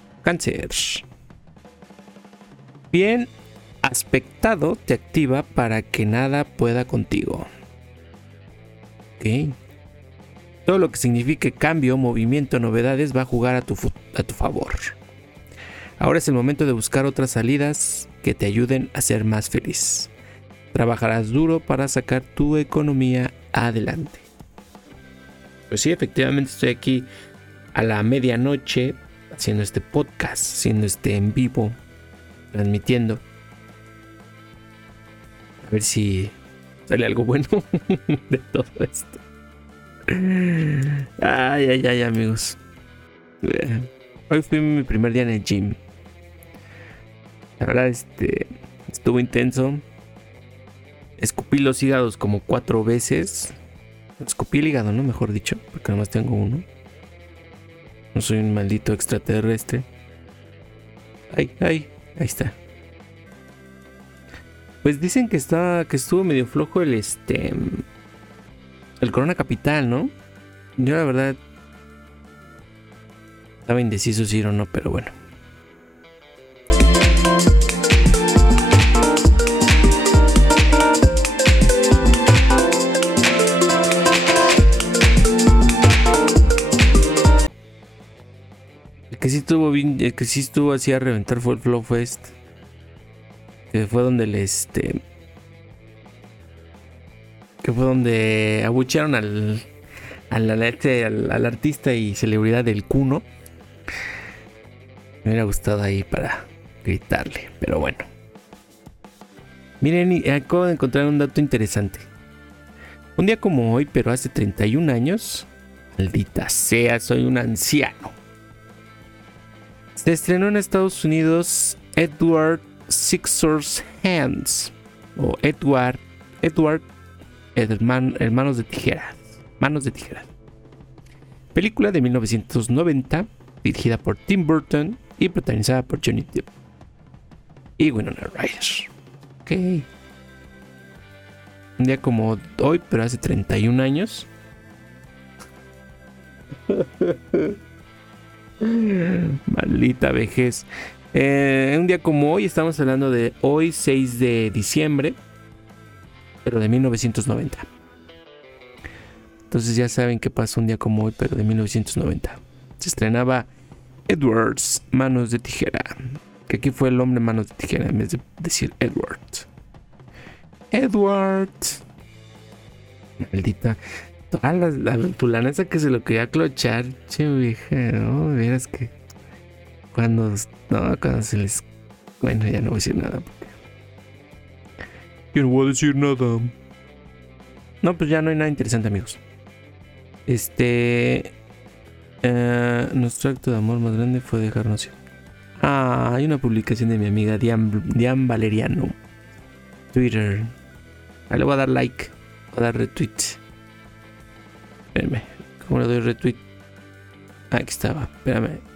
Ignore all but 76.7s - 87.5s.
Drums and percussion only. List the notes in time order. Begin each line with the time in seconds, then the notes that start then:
76.72 open hi-hat, shaker
76.80 finger snap, open hi-hat
76.94 closed hi-hat, shaker
77.03 kick, clap, shaker
77.17 closed hi-hat, shaker
77.25 finger snap, open hi-hat
77.39 closed hi-hat, shaker
77.47 kick
77.61 closed hi-hat, shaker
77.69 finger snap, open hi-hat
77.84 closed hi-hat, shaker
77.91 kick, clap, shaker
78.06 open hi-hat, shaker
78.14 open hi-hat
78.28 closed hi-hat, shaker
78.36 kick, shaker
78.50 high conga, shaker
78.58 finger snap, open hi-hat
78.73 clap, closed hi-hat, shaker
78.80 kick, clap, shaker
78.94 closed hi-hat, shaker
79.03 open hi-hat
79.17 finger snap, closed hi-hat, shaker
79.25 kick, shaker
79.39 closed hi-hat, shaker
79.47 finger snap, open hi-hat
79.61 closed hi-hat, high conga, shaker
79.69 kick, clap, shaker
79.83 open hi-hat, shaker
79.91 open hi-hat
80.06 closed hi-hat, shaker
80.14 kick
80.28 open hi-hat, shaker
80.36 finger snap, open hi-hat
80.50 closed hi-hat, shaker
80.58 kick, clap
80.73 closed hi-hat, shaker
80.80 finger snap, open hi-hat
80.94 closed hi-hat, shaker
81.03 kick, shaker
81.17 closed hi-hat, shaker
81.25 finger snap, open hi-hat
81.39 closed hi-hat, shaker
81.47 kick, clap, shaker
81.61 open hi-hat, shaker
81.69 open hi-hat
81.83 closed hi-hat, shaker
81.91 kick, shaker
82.06 high conga, shaker
82.14 finger snap, open hi-hat
82.27 clap, closed hi-hat, shaker
82.35 kick, clap, shaker
82.50 closed hi-hat, shaker
82.58 open hi-hat
82.72 finger snap, closed hi-hat, shaker
82.80 shaker
82.95 closed hi-hat, shaker
83.03 finger snap, open hi-hat
83.17 closed hi-hat, high conga, shaker
83.24 clap, shaker
83.39 open hi-hat, shaker
83.47 open hi-hat
83.61 closed hi-hat, shaker
83.69 shaker
83.83 open hi-hat, shaker
83.92 finger snap, open hi-hat
84.06 closed hi-hat, shaker
84.14 clap, shaker
84.28 clap, closed hi-hat, shaker
84.36 open hi-hat
84.50 clap, closed hi-hat, shaker
84.57 kick, shaker
84.72 closed hi-hat, shaker
84.80 finger snap, open hi-hat
84.94 closed hi-hat, shaker
85.02 kick, clap, shaker
85.17 open hi-hat, shaker
85.25 open hi-hat
85.39 closed hi-hat, shaker
85.47 kick, shaker
85.61 high conga, shaker
85.69 finger snap, open hi-hat
85.84 clap, closed hi-hat, shaker
85.91 kick, clap, shaker
86.06 closed hi-hat, shaker
86.14 open hi-hat
86.28 finger snap, closed hi-hat, shaker
86.36 kick, shaker
86.50 closed hi-hat, shaker
86.58 finger snap, open hi-hat
86.72 closed hi-hat, high conga, shaker
86.80 kick, clap, shaker
86.95 open hi-hat, shaker
87.03 open hi-hat
87.17 closed hi-hat, shaker
87.25 kick, shaker
87.38 open hi-hat, shaker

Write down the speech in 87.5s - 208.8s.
El que sí estuvo bien, el que sí estuvo así a reventar fue el Flow Fest. Que fue donde le este. Que fue donde abuchearon al. Al, al, al artista y celebridad del Cuno. Me hubiera gustado ahí para gritarle, pero bueno. Miren, acabo de encontrar un dato interesante. Un día como hoy, pero hace 31 años, maldita sea, soy un anciano. Se estrenó en Estados Unidos Edward Sixers Hands o Edward Edward Hermanos de Tijeras. Manos de Tijeras. Película de 1990 dirigida por Tim Burton y protagonizada por Johnny Depp y Winona Ryder. Ok. Un día como hoy, pero hace 31 años. Maldita vejez. Eh, un día como hoy, estamos hablando de hoy, 6 de diciembre. pero de 1990. Entonces ya saben qué pasó un día como hoy, pero de 1990. Se estrenaba Edwards, Manos de Tijera. Que aquí fue el hombre Manos de Tijera en vez de decir Edward. Edward. Maldita. Toda la, la esa que se lo quería clochar, che vieja, ¿no? Verás que. Cuando. No, cuando se les. Bueno, ya no voy a decir nada. Yo no voy a decir nada. No, pues ya no hay nada interesante, amigos. Este. Eh, nuestro acto de amor más grande fue dejarnos ir. Ah, hay una publicación de mi amiga Dian, Dian Valeriano. Twitter. Ahí le voy a dar like. Voy a dar retweet. Espérame. ¿Cómo le doy retweet? Aquí estaba. Espérame.